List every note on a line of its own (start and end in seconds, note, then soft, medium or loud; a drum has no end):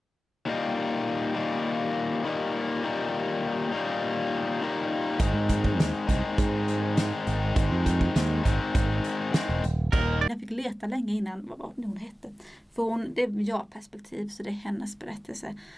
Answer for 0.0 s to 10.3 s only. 0.46 1.38 D#2 medium
0.46 1.33 A#2 medium
0.46 1.36 D#3 medium
0.46 1.35 G3 medium
0.46 1.35 A#3 medium
0.46 1.34 D#4 medium
1.35 2.22 D#2 medium
1.35 2.23 A#2 medium
1.35 2.23 D#3 medium
1.35 2.23 G3 medium
1.35 2.23 A#3 medium
1.35 2.27 D#4 medium
2.23 2.81 D#2 medium
2.23 2.82 A#2 medium
2.23 2.82 D#3 medium
2.23 2.82 G3 medium
2.23 2.83 A#3 medium
2.23 2.86 D#4 medium
2.82 3.70 D#2 medium
2.82 3.71 A#2 medium
2.82 3.71 D#3 medium
2.82 3.71 G3 medium
2.82 3.71 A#3 medium
2.82 3.72 D#4 medium
3.72 4.59 D#2 medium
3.72 4.60 A#2 medium
3.72 4.60 D#3 medium
3.72 4.60 G3 medium
3.72 4.60 A#3 medium
3.72 4.64 D#4 medium
4.60 5.18 D#2 medium
4.60 5.19 A#2 medium
4.60 5.19 D#3 medium
4.60 5.20 G3 medium
4.60 5.20 A#3 medium
4.60 5.22 D#4 medium
5.19 5.32 G#1 medium
5.19 6.11 G#2 medium
5.19 6.07 D#3 medium
5.19 6.09 G#3 medium
5.19 6.08 C4 medium
5.19 6.07 D#4 medium
5.19 kick medium
5.19 closed hi-hat medium
5.34 5.79 G#2 medium
5.49 kick medium
5.49 closed hi-hat soft
5.64 kick medium
5.79 5.91 D#2 medium
5.79 snare medium
5.79 closed hi-hat medium
6.07 6.21 C2 medium
6.07 6.95 G#2 medium
6.07 6.97 D#3 medium
6.07 6.96 G#3 medium
6.07 6.96 C4 medium
6.07 7.00 D#4 medium
6.07 kick medium
6.07 closed hi-hat medium
6.38 7.11 G#2 medium
6.38 kick medium
6.38 closed hi-hat medium
6.68 closed hi-hat medium
6.97 7.53 G#2 medium
6.97 7.54 D#3 medium
6.97 7.55 G#3 medium
6.97 7.56 C4 medium
6.97 7.58 D#4 medium
6.97 snare medium
6.97 closed hi-hat medium
7.27 7.52 G#1 medium
7.27 closed hi-hat medium
7.54 7.69 G#1 medium
7.54 8.43 G#2 medium
7.54 8.43 D#3 medium
7.54 8.43 G#3 medium
7.54 8.43 C4 medium
7.54 8.42 D#4 medium
7.54 kick loud
7.54 closed hi-hat medium
7.71 8.08 F2 medium
7.86 kick medium
7.86 closed hi-hat medium
8.01 kick medium
8.16 8.40 D#2 medium
8.16 snare medium
8.16 closed hi-hat medium
8.43 8.58 G#1 medium
8.43 9.31 G#2 medium
8.43 9.33 D#3 medium
8.43 9.32 G#3 medium
8.43 9.32 C4 medium
8.43 9.31 D#4 medium
8.43 kick medium
8.43 closed hi-hat medium
8.75 8.99 G#1 medium
8.75 kick medium
8.75 closed hi-hat medium
9.04 closed hi-hat soft
9.32 9.61 G#2 medium
9.32 9.62 D#3 medium
9.32 9.62 G#3 medium
9.32 9.62 C4 medium
9.32 9.63 D#4 medium
9.32 snare medium
9.32 closed hi-hat medium
9.49 9.61 E1 medium
9.64 9.88 D#1 medium
9.64 closed hi-hat medium
9.92 10.28 D#1 medium
9.92 10.28 D#2 medium
9.92 10.28 D#3 medium
9.92 10.21 A#4 medium
9.92 kick loud
9.92 crash medium
10.21 10.28 D5 medium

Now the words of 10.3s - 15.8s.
Jag fick leta länge innan vad var det hon hette. För hon, det är jag-perspektiv så det är hennes berättelse.